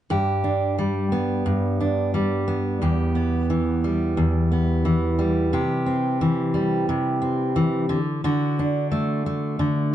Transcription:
steel-string acoustic guitar
0.10 G2 G4
0.44 D4
0.78 G3
1.12 B3
1.46 G2
1.80 D4
2.14 G3
2.48 B3
2.82 E2 G4
3.15 B3
3.50 E3
3.84 G3
4.17 E2
4.52 B3
4.85 E3
5.19 G3
5.53 C3 G4
5.86 C4
6.21 E3
6.54 G3
6.89 C3
7.22 C4
7.56 E3
7.89 D3
8.24 D3 F#4
8.59 D4
8.92 A3
9.26 A3
9.59 D3

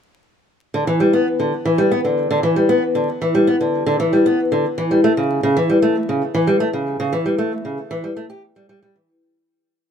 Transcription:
steel-string acoustic guitar
0.74 D3
0.87 E3
1.00 G3
1.13 B3
1.40 D3
1.65 E3
1.78 G3
1.91 B3
2.05 D3
2.31 D3
2.43 E3
2.56 G3
2.69 B3
2.95 D3
3.22 E3
3.35 G3
3.47 B3
3.61 D3
3.86 D3
4.00 E3
4.13 G3
4.26 B3
4.52 D3
4.78 E3
4.91 G3
5.04 A3
5.17 C#3
5.43 C#3
5.57 E3
5.70 G3
5.82 A3
6.09 C#3
6.34 E3
6.47 G3
6.60 A3
6.73 C#3
7.00 C#3
7.13 E3
7.26 G3
7.38 A3
7.65 C#3
7.91 E3
8.04 G3
8.17 A3
8.30 G4
8.56 G3
8.69 G3
8.82 G3
8.96 E3

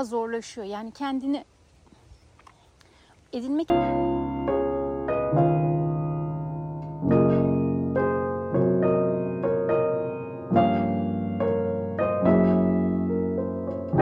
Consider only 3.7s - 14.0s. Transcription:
grand piano
Already playing: C#2 C#3 B3 D#4 F4 C#5 F5
4.48 G#4 C#5
5.08 B4 D#5
5.32 D#3 C#4 F4
5.36 C#5 F5
7.02 F#2 C#3
7.07 A#3 F4 A#4 D#5
7.13 G#4
7.96 G#4 C5
8.52 C3 F#3 F#4 A#4 C#5
8.83 A#4 D#5
9.43 A#4 C#5
9.69 A#4 D#5
10.50 G2 F3 A#3 C#4
10.55 G4 C#5 F5
11.40 A#4 C#5
11.99 C5 D#5
12.21 F#2 F#3 A#3 E4 E5
12.27 G#4 C#5
13.09 A#4
13.38 C5
13.67 C#5
13.93 F2 F3 G#3 D#4
13.98 G5

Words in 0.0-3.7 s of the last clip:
zorlaşıyor. Yani kendini edinmek